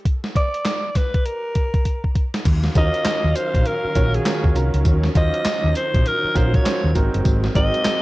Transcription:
0.05 kick, closed hi-hat
0.24 snare
0.35 D5, kick, closed hi-hat
0.54 closed hi-hat
0.65 snare, clap, closed hi-hat
0.95 B4, kick, snare, closed hi-hat
1.14 kick, closed hi-hat
1.26 A#4, closed hi-hat
1.55 kick, closed hi-hat
1.74 kick, closed hi-hat
1.85 kick, closed hi-hat
2.04 kick
2.15 kick, closed hi-hat
2.34 snare, closed hi-hat
2.45 D#2 D#3 F#3 C#4 F5, kick, closed hi-hat, crash, tambourine
2.64 snare
2.75 D#2 C#4 F4 F#4 A#4 D#5, kick, closed hi-hat, tambourine
2.94 closed hi-hat
3.05 muted fingered electric bass stroke, snare, clap, closed hi-hat, tambourine
3.24 D#2
3.35 C5, closed hi-hat, tambourine
3.54 A#1, kick, closed hi-hat
3.66 A#4, closed hi-hat
3.84 muted fingered electric bass stroke
3.95 A#1 C#4 F4 F#4 C#5, kick, closed hi-hat, tambourine
4.14 G#4, closed hi-hat
4.25 C#4 F4 F#4 A#4, snare, clap, closed hi-hat, tambourine
4.44 D#2, kick
4.55 C2 C#4 F4 F#4 A#4, closed hi-hat, tambourine
4.74 C#2, closed hi-hat
4.85 D#2 D#4, kick, closed hi-hat, tambourine
5.04 snare
5.15 D#2 C#4 F4 F#4 C5 D#5, kick, closed hi-hat, tambourine
5.34 closed hi-hat
5.45 muted fingered electric bass stroke, snare, clap, closed hi-hat, tambourine
5.64 D#2
5.75 C5, closed hi-hat, tambourine
5.94 A#1, kick, closed hi-hat
6.06 A#4, closed hi-hat
6.24 muted fingered electric bass stroke
6.35 A#1 C#4 F4 F#4 A#4 C5, kick, closed hi-hat, tambourine
6.54 C#5, kick, closed hi-hat
6.65 C#4 F4 F#4 C5, snare, clap, closed hi-hat, tambourine
6.84 D#2
6.95 G#1 C3 G#3 C4 D#4 F#4 A#4, kick, closed hi-hat, tambourine
7.14 F#1, closed hi-hat
7.25 G#1, kick, closed hi-hat, tambourine
7.44 snare
7.55 G#1 C4 D#4 F#4 A#4 D#5, kick, closed hi-hat, tambourine
7.74 closed hi-hat
7.85 muted fingered electric bass stroke, snare, clap, closed hi-hat, tambourine

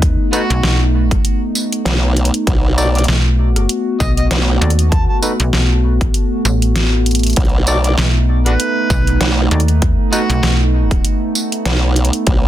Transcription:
Already playing: D#2 A3 B3 D#4
0.02 kick, closed hi-hat
0.33 B3 D#4 F#4 A4 B4, closed hi-hat, tambourine
0.50 B1, closed hi-hat
0.63 B1, snare
1.11 kick, cross-stick, closed hi-hat
1.25 closed hi-hat
1.55 tambourine
1.72 closed hi-hat
1.85 B1, snare, closed hi-hat
2.17 closed hi-hat
2.25 closed hi-hat
2.34 closed hi-hat
2.46 B1 F#4, kick, closed hi-hat
2.78 D#4 F#4 A4 D5, closed hi-hat, tambourine
2.95 D5, closed hi-hat
2.98 closed hi-hat
3.04 closed hi-hat
3.08 B1, snare
3.56 cross-stick, closed hi-hat
3.69 closed hi-hat
4.00 B1 D#5, kick, tambourine
4.17 D#5, closed hi-hat
4.31 B1, snare, closed hi-hat
4.61 D#2 D#4 F#4 A4 D5, closed hi-hat
4.70 closed hi-hat
4.79 closed hi-hat
4.92 A5, kick, closed hi-hat
5.09 A5
5.22 D#4 F#4 A4 B4, closed hi-hat, tambourine
5.40 B1, closed hi-hat
5.53 B1, snare
5.95 A#1
6.01 kick, cross-stick, closed hi-hat
6.14 closed hi-hat
6.45 A1, tambourine
6.62 closed hi-hat
6.76 snare, closed hi-hat
7.06 closed hi-hat
7.11 closed hi-hat
7.15 closed hi-hat
7.19 closed hi-hat
7.23 closed hi-hat
7.26 closed hi-hat
7.30 closed hi-hat
7.33 closed hi-hat
7.36 B1 D#4, kick, closed hi-hat
7.45 closed hi-hat
7.49 closed hi-hat
7.67 D#4 F#4 A4 D5, closed hi-hat, tambourine
7.84 D5, closed hi-hat
7.98 B1, snare
8.40 A#1
8.46 D4 F#4 B4, cross-stick, closed hi-hat
8.60 closed hi-hat
8.90 B1, kick, tambourine
9.07 closed hi-hat
9.21 B1, snare, closed hi-hat
9.51 D#2 D#4 F#4 A4 D5, closed hi-hat
9.60 closed hi-hat
9.68 closed hi-hat
9.82 kick, closed hi-hat
10.12 B3 D#4 F#4 A4 B4, closed hi-hat, tambourine
10.30 B1, closed hi-hat
10.43 B1, snare
10.91 kick, cross-stick, closed hi-hat
11.05 closed hi-hat
11.35 tambourine
11.52 closed hi-hat
11.65 B1, snare, closed hi-hat
11.96 closed hi-hat
12.05 closed hi-hat
12.13 closed hi-hat
12.26 B1 D4, kick, closed hi-hat

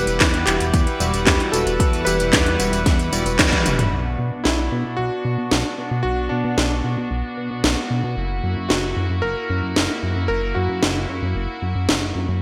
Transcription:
Already playing: E3 G3 E4 G4 B4 F#5
0.07 E1, closed hi-hat, tambourine
0.20 E2, kick, snare, clap, closed hi-hat, tambourine
0.34 closed hi-hat, tambourine
0.46 E1 G3 E4 F#4 G4 B4, clap, closed hi-hat, tambourine
0.60 E1, closed hi-hat, tambourine
0.74 E2, kick, closed hi-hat, tambourine
0.87 closed hi-hat, tambourine
1.00 E1 G3 E4 F#4 D5, closed hi-hat, tambourine
1.13 E1 G3 E4 F#4 B4, closed hi-hat, tambourine
1.25 E2 E4 G4, kick, snare, clap, closed hi-hat, tambourine
1.40 closed hi-hat, tambourine
1.52 E1 G3 E4 F#4 A4 B4, closed hi-hat, tambourine
1.67 E1, closed hi-hat, tambourine
1.80 E2, kick, closed hi-hat, tambourine
1.93 closed hi-hat, tambourine
2.05 E1 G3 E4 G4 B4 F#5, closed hi-hat, tambourine
2.20 E1, closed hi-hat, tambourine
2.33 E2, kick, snare, clap, closed hi-hat, tambourine
2.46 closed hi-hat, tambourine
2.59 E1 G3 E4 F#4 B4, closed hi-hat, tambourine
2.73 E1, closed hi-hat, tambourine
2.86 E2, kick, snare, closed hi-hat, tambourine
2.99 closed hi-hat, tambourine
3.12 E1 G3 E4 F#4 D5, closed hi-hat, tambourine
3.26 E1 G3 E4 F#4 B4, closed hi-hat, tambourine
3.39 E2, kick, snare, clap, closed hi-hat, tambourine
3.52 kick, closed hi-hat, high tom, tambourine
3.66 E1 G3 E4 F#4 B4, closed hi-hat, mid tom, tambourine
3.79 E1, closed hi-hat, mid tom, tambourine
3.92 B1 B3 D4 F#4
4.19 B2
4.32 B2
4.44 B1 E4, snare
4.72 B2
4.85 B2
4.97 B1 F#4
5.25 B2
5.38 B2
5.51 B1, snare
5.78 B2
5.91 B2
6.03 B1 F#4
6.29 B2 D4
6.44 B2
6.58 B1, snare
6.84 B2
6.97 B2
7.11 B1
7.37 B2
7.51 B2
7.64 B1, snare
7.90 B2
8.04 B2
8.17 F#1 A#3 E4
8.44 F#2
8.57 F#2
8.69 F#1 F#4, snare
8.97 F#2
9.10 F#2
9.22 F#1 A#4
9.50 F#2
9.63 F#2
9.76 F#1, snare
10.03 F#2
10.16 F#2
10.28 F#1 A#4
10.55 F#2 F#4
10.69 F#2
10.83 F#1, snare
11.09 F#2
11.22 F#2
11.36 F#1
11.62 F#2
11.75 F#2
11.89 F#1, snare
12.15 F#2
12.28 F#2

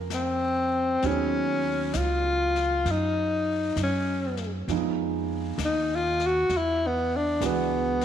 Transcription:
Already playing: F2 C#3 F3 A#3 C4 G#4
0.10 C4, snare, hi-hat pedal
1.02 D#2 F#3 B3 C#4 D#4 G#4, brush sweep, snare
1.94 C#2 D#4 F4, snare, hi-hat pedal
2.56 snare
2.85 F#2, brush sweep, snare
2.91 D#4
3.76 F#2, snare, hi-hat pedal
3.83 C#4
4.37 snare
4.68 F2 F3 G#3 B3 D#4 G#4, brush sweep, snare
5.58 D#2, snare, hi-hat pedal
5.65 D#4
5.96 F4
6.20 snare
6.26 F#4
6.49 E2, brush sweep, snare
6.57 E4
6.87 B3
7.16 D4
7.40 C#2 E3 G#3 B3 D4 F#4, snare, hi-hat pedal
7.46 B3
8.01 snare

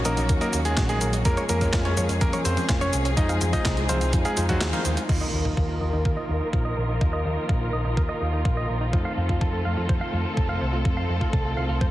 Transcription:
Already playing: D#3 F#3 A#3 C#4 F#4
0.05 A#1 F#3 A#3 C#4 D#4 A#4 D#5, closed hi-hat, high tom, cabasa
0.17 A#1 D#4, closed hi-hat, cabasa
0.29 D#2 A#4, kick, closed hi-hat, cabasa
0.41 A#3 A#4 D#5, closed hi-hat, cabasa
0.53 D#2 D#4, closed hi-hat, cabasa
0.65 G#3 D#4 G#4, closed hi-hat, cabasa
0.77 A#1 F#4, kick, snare, clap, closed hi-hat, cabasa
0.89 G#3 G#4 D#5, closed hi-hat, cabasa
1.01 A#1 A#4, closed hi-hat, cabasa
1.13 D#4, closed hi-hat, cabasa
1.25 F2 F3 G#3 A#3 C#4 F4 G#4 A#4, kick, closed hi-hat, cabasa
1.37 C#5, closed hi-hat, cabasa
1.49 F2 A#3 C#4 A#4, closed hi-hat, high tom, cabasa
1.61 G#3 C#4 F4 A#4, kick, closed hi-hat, cabasa
1.73 F2 F4, kick, snare, clap, closed hi-hat, cabasa
1.85 C#4 F4 C#5, closed hi-hat
1.97 F2 G#3 C#4 F4 A#4 C#5, closed hi-hat, cabasa
2.09 F2 C#4, closed hi-hat, cabasa
2.21 F2 A#3 G#4 A#4, kick, closed hi-hat, cabasa
2.33 C#5, closed hi-hat, high tom, cabasa
2.45 F2 C4 C#4 C5, closed hi-hat, cabasa
2.57 C#4, closed hi-hat, high tom, cabasa
2.69 F1 F4, kick, snare, clap, closed hi-hat, cabasa
2.81 C#4 C#5, closed hi-hat, cabasa
2.93 C2 G#4, closed hi-hat, cabasa
3.05 C#4, closed hi-hat, cabasa
3.17 F2 G#3 C4 D#4 F4 C5 D#5, kick, closed hi-hat, cabasa
3.29 F5, closed hi-hat, cabasa
3.41 F2 F4, closed hi-hat, high tom, cabasa
3.53 G#3 D#4 F4 C5 D#5, kick, closed hi-hat, cabasa
3.65 C2 G#4, kick, snare, clap, closed hi-hat, cabasa
3.77 G#4, closed hi-hat
3.89 C2 G#3 C4 D#4 F4 C5 F5, closed hi-hat, high tom, cabasa
4.01 C2 F4, closed hi-hat, cabasa
4.13 F2 C5, kick, closed hi-hat, cabasa
4.25 G#3 G#4 F5, closed hi-hat, cabasa
4.37 F2 G#3 D#4 F4 C5, closed hi-hat, cabasa
4.49 F#3 G#3 D#4 F4 F#4 C5, kick, snare, closed hi-hat, high tom, cabasa
4.61 D#2 G#4, snare, clap, closed hi-hat, cabasa
4.73 D#3 D#4 F5, closed hi-hat, high tom, cabasa
4.85 D#2 C5, closed hi-hat, cabasa
4.97 F4, closed hi-hat, cabasa
5.09 D#2 D#3 F3 A#3 D#4 F4 A#4 D#5, kick, crash, impact
5.21 D#5
5.33 D#2 D#4
5.45 D#4, kick
5.57 D#2 F4, kick
5.69 F4
5.81 D#2 D#5
5.93 D#2 D#4
6.05 D#2 A#4, kick
6.17 D#5
6.29 D#2 D#4
6.41 D#4
6.53 A#1 F4, kick
6.65 D#5
6.77 A#1 A#4
6.89 D#4
7.01 D#2 D#4, kick
7.13 D#5
7.25 D#2 D#4
7.37 D#4
7.49 A#1 F4, kick
7.61 F4
7.73 A#1 D#5
7.85 A#1 D#4
7.97 D#2 A#4, kick
8.09 D#5
8.21 D#2 D#4
8.33 D#4
8.45 A#1 F4, kick
8.57 D#5
8.69 A#1 A#4
8.81 D#4
8.93 F2 A3 C4 D#4 F4 A4 C5, kick
9.05 F5
9.17 F2 F4
9.29 F4, kick
9.41 F2 A4, kick
9.53 A4
9.65 F2 F5
9.77 F2 F4
9.89 F2 C5, kick
10.01 F5
10.13 F2 F4
10.25 F4
10.37 F1 A4, kick
10.49 F5
10.61 C2 C5
10.73 F4
10.85 F2 F4, kick
10.97 F5
11.09 F2 F4
11.21 F4, kick
11.33 C2 A4, kick
11.45 A4
11.57 C2 F5
11.69 C2 F4
11.81 F2 C5, kick

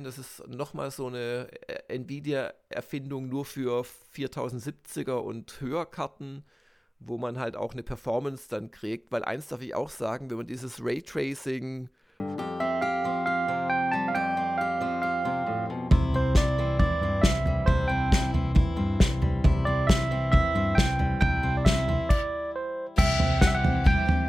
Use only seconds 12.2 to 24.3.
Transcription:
Already playing: G2 D3 D4 G4
12.38 F2 G4
12.60 C4 E5
12.81 G4 F5
13.04 F3 C4
13.26 G4 F5
13.48 C3 C4
13.70 G5
13.92 G3 A5
14.08 F5
14.15 F2 G4 G5
14.37 C4
14.58 G4 F5
14.81 F3 C4
15.02 G4 F5
15.25 C3 C4
15.46 A2
15.70 B2
15.91 C2 C3 E4, kick, floor tom
16.13 C2 C4 C5
16.35 E4 D5, kick, snare
16.58 E3 C4
16.79 E4 D5, kick, floor tom
17.02 G2 C4
17.22 C2 E5, kick, snare
17.46 G3, floor tom
17.66 C2 C3 E4 C5, kick, floor tom
17.88 C2 C4 G5
18.12 E4, kick, snare
18.34 E3 C4, floor tom
18.55 E4, kick, floor tom
18.76 G2 C4
19.00 C2, kick, snare
19.22 G3, floor tom
19.44 C2 C3 E4, kick, floor tom
19.65 C2 C4 D5
19.87 E4 E5, kick, snare
20.11 E3 C4
20.32 E4 E5, kick, floor tom
20.55 G2 C4
20.75 C2 G5, kick, snare
20.99 G3, floor tom
21.20 C2 C3 E4 G5, kick, floor tom
21.43 C2 C4
21.57 D5
21.65 E4 E5, kick, snare
21.88 E3 C4, floor tom
22.09 D5, kick, crash
22.56 C5
22.96 C2 C3 E3 G3 C4 E4 G4 C5 E5 G5, kick, floor tom, crash
23.19 C2 C4 E4 C5, floor tom
23.41 G3 C4 E4 C5 F#5, kick, snare, floor tom
23.47 E5
23.55 F#5
23.64 C4 E4 C5, floor tom
23.84 C3 G3 C4 E4 C5 G5, kick, floor tom
24.06 C4 E4 C5, floor tom

